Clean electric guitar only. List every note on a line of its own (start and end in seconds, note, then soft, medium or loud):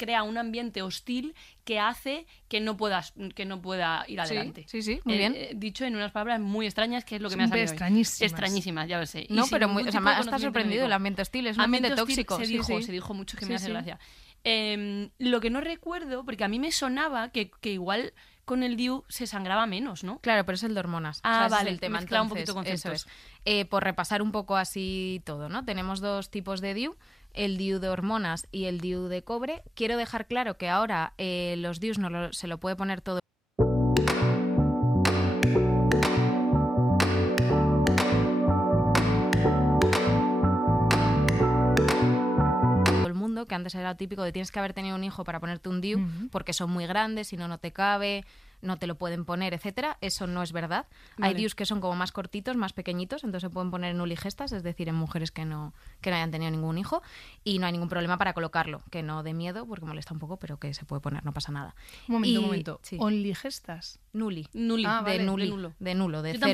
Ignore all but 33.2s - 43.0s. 33.59 34.56 F#3 medium
33.59 34.57 B3 medium
33.59 34.58 D4 medium
33.59 34.59 A4 medium
34.56 35.54 F#3 medium
34.56 35.55 B3 medium
34.56 35.55 D4 loud
34.56 35.56 A4 medium
35.54 36.03 F#3 medium
35.54 36.03 B3 medium
35.54 36.04 D4 medium
35.54 36.05 A4 medium
36.03 36.51 F#3 medium
36.03 36.53 B3 medium
36.03 36.54 D4 medium
36.03 36.55 A4 medium
36.52 37.49 F#3 medium
36.52 37.50 B3 medium
36.52 37.51 D4 medium
36.52 37.52 A4 medium
37.49 38.46 F#3 medium
37.49 38.47 B3 medium
37.49 38.49 D4 medium
37.49 38.50 A4 medium
38.47 39.45 F#3 medium
38.47 39.45 B3 medium
38.47 39.46 D4 medium
38.47 39.46 A4 loud
39.45 39.93 F#3 medium
39.45 39.94 B3 medium
39.45 39.95 D4 medium
39.45 39.95 A4 medium
39.93 40.42 F#3 medium
39.93 40.43 B3 medium
39.93 40.43 D4 medium
39.93 40.43 A4 medium
40.42 40.91 F#3 medium
40.42 40.91 B3 medium
40.42 40.92 D4 medium
40.42 40.93 A4 medium
40.91 41.39 F#3 medium
40.91 41.40 B3 medium
40.91 41.41 D4 medium
40.91 41.42 A4 medium
41.39 42.37 F#3 medium
41.39 42.38 B3 medium
41.39 42.39 D4 medium
41.39 42.40 A4 medium
42.37 43.05 F#3 medium
42.37 43.05 B3 medium
42.37 43.05 D4 medium
42.37 43.05 A4 medium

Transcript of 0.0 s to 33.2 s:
crea un ambiente hostil que hace que no puedas que no pueda ir adelante. sí, sí, muy Eh, bien. eh, dicho en unas palabras muy extrañas, que es lo que me ha salido hoy. extrañísimas. Extrañísimas, ya lo sé. No, pero muy, o sea, conocimiento sorprendido médico. el ambiente hostil, es un ambiente, tóxico. Se sí, dijo, sí. se dijo mucho que me hace gracia. Eh, lo que no recuerdo, porque a mí me sonaba que, que igual con el DIU se sangraba menos, ¿no? Claro, pero es el de hormonas. Ah, O sea, ese vale, es el tema. mezclaba un Entonces, poquito eso conceptos. es. Eh, por repasar un poco así todo, ¿no? Tenemos dos tipos de DIU, el DIU de hormonas y el DIU de cobre. Quiero dejar claro que ahora eh, los DIUs no lo- se lo puede poner todo